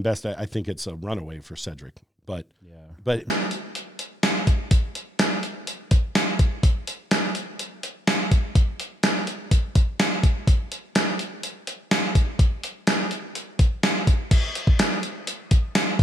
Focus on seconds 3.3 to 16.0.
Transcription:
3.51 closed hi-hat medium
3.75 closed hi-hat medium
3.99 closed hi-hat medium
4.23 snare loud
4.23 closed hi-hat medium
4.47 kick medium
4.47 closed hi-hat medium
4.71 kick loud
4.71 closed hi-hat medium
4.95 closed hi-hat medium
5.19 snare medium
5.19 closed hi-hat medium
5.43 closed hi-hat medium
5.67 closed hi-hat medium
5.91 kick medium
5.91 closed hi-hat medium
6.15 snare medium
6.15 closed hi-hat medium
6.39 kick medium
6.39 closed hi-hat medium
6.63 kick loud
6.63 closed hi-hat medium
6.87 closed hi-hat medium
7.11 snare medium
7.11 closed hi-hat medium
7.35 closed hi-hat medium
7.59 closed hi-hat medium
7.83 closed hi-hat medium
8.07 snare loud
8.07 closed hi-hat medium
8.31 kick medium
8.31 closed hi-hat medium
8.55 kick loud
8.55 closed hi-hat medium
8.80 closed hi-hat medium
9.03 snare medium
9.03 closed hi-hat medium
9.27 closed hi-hat medium
9.51 kick medium
9.51 closed hi-hat medium
9.75 kick medium
9.75 closed hi-hat medium
10.00 snare loud
10.00 closed hi-hat medium
10.23 kick medium
10.23 closed hi-hat medium
10.47 kick loud
10.47 closed hi-hat medium
10.72 closed hi-hat medium
10.95 snare medium
10.95 closed hi-hat medium
11.19 closed hi-hat medium
11.43 closed hi-hat medium
11.67 closed hi-hat medium
11.91 snare loud
11.91 closed hi-hat medium
12.15 kick medium
12.15 closed hi-hat medium
12.39 kick loud
12.39 closed hi-hat medium
12.64 closed hi-hat medium
12.87 snare loud
12.87 closed hi-hat medium
13.11 closed hi-hat medium
13.35 closed hi-hat medium
13.59 kick medium
13.59 closed hi-hat medium
13.83 snare loud
13.83 closed hi-hat medium
14.07 kick medium
14.07 closed hi-hat medium
14.31 kick loud
14.31 closed hi-hat loud
14.31 crash medium
14.55 closed hi-hat medium
14.67 kick medium
14.79 snare loud
14.79 closed hi-hat medium
15.03 closed hi-hat medium
15.27 closed hi-hat medium
15.51 kick medium
15.51 closed hi-hat medium
15.75 snare loud
15.75 closed hi-hat medium
15.99 kick loud
15.99 open hi-hat medium

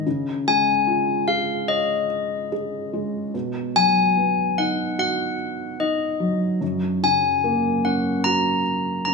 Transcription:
0.06 3.30 C#3 medium
0.48 2.06 G#3 medium
0.48 1.25 G#5 medium
0.87 2.47 F4 medium
1.28 2.51 G#4 medium
1.28 1.70 F5 medium
1.68 3.30 C#5 medium
1.68 2.88 D#5 medium
2.52 3.32 G#4 medium
2.93 3.33 G#3 soft
3.34 6.58 B2 medium
3.76 5.35 F#3 medium
3.76 4.60 G#5 loud
4.17 5.76 B3 soft
4.58 5.78 D#4 medium
4.58 4.98 F#5 medium
4.98 6.57 F#4 medium
4.98 5.83 F#5 medium
5.80 6.59 D#4 medium
5.80 6.37 D#5 medium
6.20 6.60 F#3 soft
6.61 9.13 F#2 medium
7.03 8.61 C#3 soft
7.03 7.87 G#5 medium
7.44 9.01 A#3 medium
7.85 9.06 C#4 medium
7.85 8.26 F#5 medium
8.24 9.13 F#4 medium
8.24 9.04 A#5 loud
9.05 9.13 C#4 medium
9.05 9.13 A#5 medium

